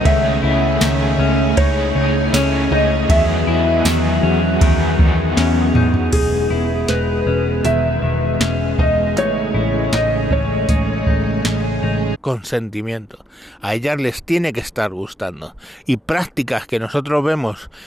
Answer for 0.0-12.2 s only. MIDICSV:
0, 0, Header, 1, 7, 480
1, 0, Start_track
1, 0, Key_signature, 4, "major"
1, 0, Tempo, 759494
1, 34, Time_signature, 4, 2, 24, 8
1, 7688, End_track
2, 0, Start_track
2, 0, Title_t, "Felt piano"
2, 0, Program_c, 0, 0
2, 33, Note_on_c, 0, 76, 102
2, 995, Note_on_c, 0, 73, 89
2, 1022, Note_off_c, 0, 76, 0
2, 1717, Note_on_c, 0, 75, 84
2, 1736, Note_off_c, 0, 73, 0
2, 1960, Note_on_c, 0, 76, 92
2, 1963, Note_off_c, 0, 75, 0
2, 3372, Note_off_c, 0, 76, 0
2, 3873, Note_on_c, 0, 68, 76
2, 4351, Note_on_c, 0, 71, 79
2, 4368, Note_off_c, 0, 68, 0
2, 4835, Note_on_c, 0, 76, 89
2, 4847, Note_off_c, 0, 71, 0
2, 5557, Note_on_c, 0, 75, 81
2, 5577, Note_off_c, 0, 76, 0
2, 5803, Note_off_c, 0, 75, 0
2, 5803, Note_on_c, 0, 73, 84
2, 6282, Note_on_c, 0, 75, 84
2, 6293, Note_off_c, 0, 73, 0
2, 6525, Note_on_c, 0, 73, 86
2, 6526, Note_off_c, 0, 75, 0
2, 6974, Note_off_c, 0, 73, 0
2, 7688, End_track
3, 0, Start_track
3, 0, Title_t, "Clean electric guitar"
3, 0, Program_c, 1, 27
3, 34, Note_on_c, 1, 51, 83
3, 271, Note_on_c, 1, 64, 75
3, 274, Note_off_c, 1, 51, 0
3, 513, Note_off_c, 1, 64, 0
3, 513, Note_on_c, 1, 51, 84
3, 754, Note_off_c, 1, 51, 0
3, 755, Note_on_c, 1, 61, 80
3, 991, Note_off_c, 1, 61, 0
3, 994, Note_on_c, 1, 63, 89
3, 1229, Note_off_c, 1, 63, 0
3, 1236, Note_on_c, 1, 63, 82
3, 1475, Note_off_c, 1, 63, 0
3, 1479, Note_on_c, 1, 61, 85
3, 1713, Note_off_c, 1, 61, 0
3, 1716, Note_on_c, 1, 63, 78
3, 1955, Note_off_c, 1, 63, 0
3, 1955, Note_on_c, 1, 51, 77
3, 2195, Note_off_c, 1, 51, 0
3, 2195, Note_on_c, 1, 64, 80
3, 2435, Note_off_c, 1, 64, 0
3, 2437, Note_on_c, 1, 51, 80
3, 2674, Note_on_c, 1, 61, 82
3, 2676, Note_off_c, 1, 51, 0
3, 2914, Note_off_c, 1, 61, 0
3, 2916, Note_on_c, 1, 51, 92
3, 3147, Note_off_c, 1, 51, 0
3, 3155, Note_on_c, 1, 51, 75
3, 3392, Note_on_c, 1, 61, 88
3, 3395, Note_off_c, 1, 51, 0
3, 3633, Note_off_c, 1, 61, 0
3, 3637, Note_on_c, 1, 63, 76
3, 3866, Note_off_c, 1, 63, 0
3, 3873, Note_on_c, 1, 63, 71
3, 4111, Note_on_c, 1, 64, 63
3, 4114, Note_off_c, 1, 63, 0
3, 4353, Note_off_c, 1, 64, 0
3, 4355, Note_on_c, 1, 63, 67
3, 4591, Note_off_c, 1, 63, 0
3, 4593, Note_on_c, 1, 61, 67
3, 4829, Note_on_c, 1, 51, 78
3, 4834, Note_off_c, 1, 61, 0
3, 5062, Note_off_c, 1, 51, 0
3, 5069, Note_on_c, 1, 51, 67
3, 5310, Note_on_c, 1, 61, 69
3, 5312, Note_off_c, 1, 51, 0
3, 5550, Note_off_c, 1, 61, 0
3, 5552, Note_on_c, 1, 63, 66
3, 5783, Note_off_c, 1, 63, 0
3, 5791, Note_on_c, 1, 63, 69
3, 6032, Note_on_c, 1, 64, 63
3, 6033, Note_off_c, 1, 63, 0
3, 6273, Note_off_c, 1, 64, 0
3, 6275, Note_on_c, 1, 63, 64
3, 6511, Note_off_c, 1, 63, 0
3, 6513, Note_on_c, 1, 61, 67
3, 6753, Note_off_c, 1, 61, 0
3, 6755, Note_on_c, 1, 63, 76
3, 6990, Note_off_c, 1, 63, 0
3, 6997, Note_on_c, 1, 63, 68
3, 7235, Note_off_c, 1, 63, 0
3, 7238, Note_on_c, 1, 61, 68
3, 7474, Note_off_c, 1, 61, 0
3, 7476, Note_on_c, 1, 63, 65
3, 7688, Note_off_c, 1, 63, 0
3, 7688, End_track
4, 0, Start_track
4, 0, Title_t, "Overdriven electric guitar"
4, 0, Program_c, 2, 29
4, 26, Note_on_c, 2, 49, 79
4, 32, Note_on_c, 2, 57, 90
4, 38, Note_on_c, 2, 61, 92
4, 45, Note_on_c, 2, 68, 99
4, 496, Note_off_c, 2, 57, 0
4, 504, Note_on_c, 2, 57, 60
4, 507, Note_off_c, 2, 61, 0
4, 510, Note_off_c, 2, 49, 0
4, 514, Note_on_c, 2, 61, 59
4, 523, Note_off_c, 2, 68, 0
4, 533, Note_on_c, 2, 68, 68
4, 987, Note_off_c, 2, 57, 0
4, 989, Note_on_c, 2, 49, 72
4, 992, Note_off_c, 2, 61, 0
4, 995, Note_on_c, 2, 57, 77
4, 1000, Note_on_c, 2, 61, 68
4, 1004, Note_on_c, 2, 64, 87
4, 1006, Note_off_c, 2, 68, 0
4, 1008, Note_on_c, 2, 68, 85
4, 1460, Note_off_c, 2, 57, 0
4, 1468, Note_on_c, 2, 57, 55
4, 1471, Note_off_c, 2, 61, 0
4, 1472, Note_off_c, 2, 49, 0
4, 1478, Note_on_c, 2, 61, 64
4, 1487, Note_off_c, 2, 68, 0
4, 1488, Note_off_c, 2, 64, 0
4, 1490, Note_on_c, 2, 64, 68
4, 1497, Note_on_c, 2, 68, 60
4, 1947, Note_on_c, 2, 52, 77
4, 1951, Note_off_c, 2, 57, 0
4, 1954, Note_on_c, 2, 54, 92
4, 1956, Note_off_c, 2, 61, 0
4, 1959, Note_on_c, 2, 59, 90
4, 1965, Note_off_c, 2, 68, 0
4, 1967, Note_on_c, 2, 68, 94
4, 1973, Note_off_c, 2, 64, 0
4, 2421, Note_off_c, 2, 54, 0
4, 2429, Note_on_c, 2, 54, 55
4, 2438, Note_off_c, 2, 59, 0
4, 2441, Note_on_c, 2, 59, 57
4, 2448, Note_off_c, 2, 52, 0
4, 2448, Note_off_c, 2, 68, 0
4, 2457, Note_on_c, 2, 68, 62
4, 2903, Note_on_c, 2, 52, 72
4, 2910, Note_off_c, 2, 54, 0
4, 2917, Note_on_c, 2, 54, 74
4, 2928, Note_off_c, 2, 59, 0
4, 2930, Note_on_c, 2, 59, 92
4, 2936, Note_off_c, 2, 68, 0
4, 2949, Note_on_c, 2, 68, 97
4, 3876, Note_off_c, 2, 54, 0
4, 4207, Note_off_c, 2, 52, 0
4, 4207, Note_off_c, 2, 59, 0
4, 4207, Note_off_c, 2, 68, 0
4, 7688, End_track
5, 0, Start_track
5, 0, Title_t, "String machine"
5, 0, Program_c, 3, 50
5, 0, Note_on_c, 3, 49, 82
5, 0, Note_on_c, 3, 57, 74
5, 33, Note_on_c, 3, 61, 91
5, 34, Note_on_c, 3, 68, 70
5, 1930, Note_off_c, 3, 49, 0
5, 1930, Note_off_c, 3, 57, 0
5, 1934, Note_off_c, 3, 61, 0
5, 1949, Note_on_c, 3, 59, 69
5, 1951, Note_on_c, 3, 54, 82
5, 1952, Note_on_c, 3, 66, 94
5, 3849, Note_off_c, 3, 68, 0
5, 3852, Note_off_c, 3, 59, 0
5, 3853, Note_off_c, 3, 54, 0
5, 3854, Note_off_c, 3, 66, 0
5, 3871, Note_on_c, 3, 47, 73
5, 3871, Note_on_c, 3, 68, 79
5, 3872, Note_on_c, 3, 56, 66
5, 3875, Note_on_c, 3, 59, 66
5, 5774, Note_off_c, 3, 47, 0
5, 5775, Note_off_c, 3, 59, 0
5, 5791, Note_on_c, 3, 49, 76
5, 5791, Note_on_c, 3, 57, 69
5, 7688, Note_off_c, 3, 49, 0
5, 7688, Note_off_c, 3, 56, 0
5, 7688, Note_off_c, 3, 57, 0
5, 7688, Note_off_c, 3, 68, 0
5, 7688, End_track
6, 0, Start_track
6, 0, Title_t, "Picked electric bass"
6, 0, Program_c, 4, 34
6, 34, Note_on_c, 4, 37, 114
6, 245, Note_off_c, 4, 37, 0
6, 272, Note_on_c, 4, 37, 99
6, 484, Note_off_c, 4, 37, 0
6, 513, Note_on_c, 4, 37, 107
6, 725, Note_off_c, 4, 37, 0
6, 750, Note_on_c, 4, 37, 92
6, 963, Note_off_c, 4, 37, 0
6, 995, Note_on_c, 4, 37, 114
6, 1206, Note_off_c, 4, 37, 0
6, 1234, Note_on_c, 4, 37, 105
6, 1446, Note_off_c, 4, 37, 0
6, 1473, Note_on_c, 4, 37, 102
6, 1685, Note_off_c, 4, 37, 0
6, 1713, Note_on_c, 4, 37, 99
6, 1925, Note_off_c, 4, 37, 0
6, 1956, Note_on_c, 4, 40, 107
6, 2167, Note_off_c, 4, 40, 0
6, 2194, Note_on_c, 4, 40, 90
6, 2406, Note_off_c, 4, 40, 0
6, 2434, Note_on_c, 4, 40, 106
6, 2645, Note_off_c, 4, 40, 0
6, 2674, Note_on_c, 4, 40, 99
6, 2886, Note_off_c, 4, 40, 0
6, 2916, Note_on_c, 4, 40, 103
6, 3127, Note_off_c, 4, 40, 0
6, 3155, Note_on_c, 4, 40, 103
6, 3366, Note_off_c, 4, 40, 0
6, 3395, Note_on_c, 4, 40, 109
6, 3606, Note_off_c, 4, 40, 0
6, 3630, Note_on_c, 4, 40, 85
6, 3843, Note_off_c, 4, 40, 0
6, 3874, Note_on_c, 4, 28, 88
6, 4085, Note_off_c, 4, 28, 0
6, 4112, Note_on_c, 4, 28, 81
6, 4324, Note_off_c, 4, 28, 0
6, 4351, Note_on_c, 4, 28, 82
6, 4563, Note_off_c, 4, 28, 0
6, 4592, Note_on_c, 4, 28, 79
6, 4804, Note_off_c, 4, 28, 0
6, 4831, Note_on_c, 4, 28, 81
6, 5044, Note_off_c, 4, 28, 0
6, 5072, Note_on_c, 4, 28, 80
6, 5284, Note_off_c, 4, 28, 0
6, 5312, Note_on_c, 4, 28, 94
6, 5524, Note_off_c, 4, 28, 0
6, 5552, Note_on_c, 4, 28, 79
6, 5790, Note_off_c, 4, 28, 0
6, 5790, Note_on_c, 4, 33, 95
6, 6003, Note_off_c, 4, 33, 0
6, 6031, Note_on_c, 4, 33, 81
6, 6244, Note_off_c, 4, 33, 0
6, 6274, Note_on_c, 4, 33, 87
6, 6485, Note_off_c, 4, 33, 0
6, 6513, Note_on_c, 4, 33, 83
6, 6725, Note_off_c, 4, 33, 0
6, 6754, Note_on_c, 4, 33, 86
6, 6966, Note_off_c, 4, 33, 0
6, 6995, Note_on_c, 4, 33, 82
6, 7206, Note_off_c, 4, 33, 0
6, 7236, Note_on_c, 4, 33, 86
6, 7446, Note_off_c, 4, 33, 0
6, 7473, Note_on_c, 4, 33, 73
6, 7685, Note_off_c, 4, 33, 0
6, 7688, End_track
7, 0, Start_track
7, 0, Title_t, "Drums"
7, 34, Note_on_c, 9, 36, 114
7, 34, Note_on_c, 9, 51, 60
7, 97, Note_off_c, 9, 36, 0
7, 98, Note_off_c, 9, 51, 0
7, 512, Note_on_c, 9, 54, 73
7, 514, Note_on_c, 9, 51, 59
7, 515, Note_on_c, 9, 38, 117
7, 575, Note_off_c, 9, 54, 0
7, 578, Note_off_c, 9, 38, 0
7, 578, Note_off_c, 9, 51, 0
7, 994, Note_on_c, 9, 51, 63
7, 995, Note_on_c, 9, 36, 108
7, 1057, Note_off_c, 9, 51, 0
7, 1058, Note_off_c, 9, 36, 0
7, 1479, Note_on_c, 9, 38, 105
7, 1479, Note_on_c, 9, 51, 66
7, 1479, Note_on_c, 9, 54, 70
7, 1542, Note_off_c, 9, 38, 0
7, 1542, Note_off_c, 9, 51, 0
7, 1542, Note_off_c, 9, 54, 0
7, 1956, Note_on_c, 9, 36, 102
7, 1957, Note_on_c, 9, 51, 66
7, 2019, Note_off_c, 9, 36, 0
7, 2021, Note_off_c, 9, 51, 0
7, 2435, Note_on_c, 9, 54, 75
7, 2437, Note_on_c, 9, 38, 108
7, 2437, Note_on_c, 9, 51, 63
7, 2498, Note_off_c, 9, 54, 0
7, 2500, Note_off_c, 9, 38, 0
7, 2500, Note_off_c, 9, 51, 0
7, 2916, Note_on_c, 9, 36, 108
7, 2916, Note_on_c, 9, 51, 64
7, 2979, Note_off_c, 9, 36, 0
7, 2979, Note_off_c, 9, 51, 0
7, 3155, Note_on_c, 9, 36, 101
7, 3218, Note_off_c, 9, 36, 0
7, 3395, Note_on_c, 9, 38, 60
7, 3398, Note_on_c, 9, 51, 65
7, 3459, Note_off_c, 9, 38, 0
7, 3461, Note_off_c, 9, 51, 0
7, 3634, Note_on_c, 9, 45, 100
7, 3697, Note_off_c, 9, 45, 0
7, 3753, Note_on_c, 9, 43, 102
7, 3816, Note_off_c, 9, 43, 0
7, 3871, Note_on_c, 9, 49, 66
7, 3872, Note_on_c, 9, 36, 92
7, 3872, Note_on_c, 9, 42, 59
7, 3934, Note_off_c, 9, 49, 0
7, 3935, Note_off_c, 9, 42, 0
7, 3936, Note_off_c, 9, 36, 0
7, 4351, Note_on_c, 9, 38, 93
7, 4351, Note_on_c, 9, 42, 64
7, 4414, Note_off_c, 9, 38, 0
7, 4414, Note_off_c, 9, 42, 0
7, 4832, Note_on_c, 9, 42, 63
7, 4895, Note_off_c, 9, 42, 0
7, 5313, Note_on_c, 9, 38, 90
7, 5314, Note_on_c, 9, 42, 65
7, 5377, Note_off_c, 9, 38, 0
7, 5377, Note_off_c, 9, 42, 0
7, 5552, Note_on_c, 9, 36, 79
7, 5615, Note_off_c, 9, 36, 0
7, 5796, Note_on_c, 9, 42, 64
7, 5859, Note_off_c, 9, 42, 0
7, 6274, Note_on_c, 9, 38, 92
7, 6274, Note_on_c, 9, 42, 63
7, 6337, Note_off_c, 9, 38, 0
7, 6337, Note_off_c, 9, 42, 0
7, 6514, Note_on_c, 9, 36, 75
7, 6577, Note_off_c, 9, 36, 0
7, 6754, Note_on_c, 9, 42, 64
7, 6755, Note_on_c, 9, 36, 85
7, 6817, Note_off_c, 9, 42, 0
7, 6818, Note_off_c, 9, 36, 0
7, 6995, Note_on_c, 9, 36, 80
7, 7058, Note_off_c, 9, 36, 0
7, 7236, Note_on_c, 9, 38, 92
7, 7236, Note_on_c, 9, 42, 65
7, 7299, Note_off_c, 9, 38, 0
7, 7299, Note_off_c, 9, 42, 0
7, 7688, End_track
0, 0, End_of_file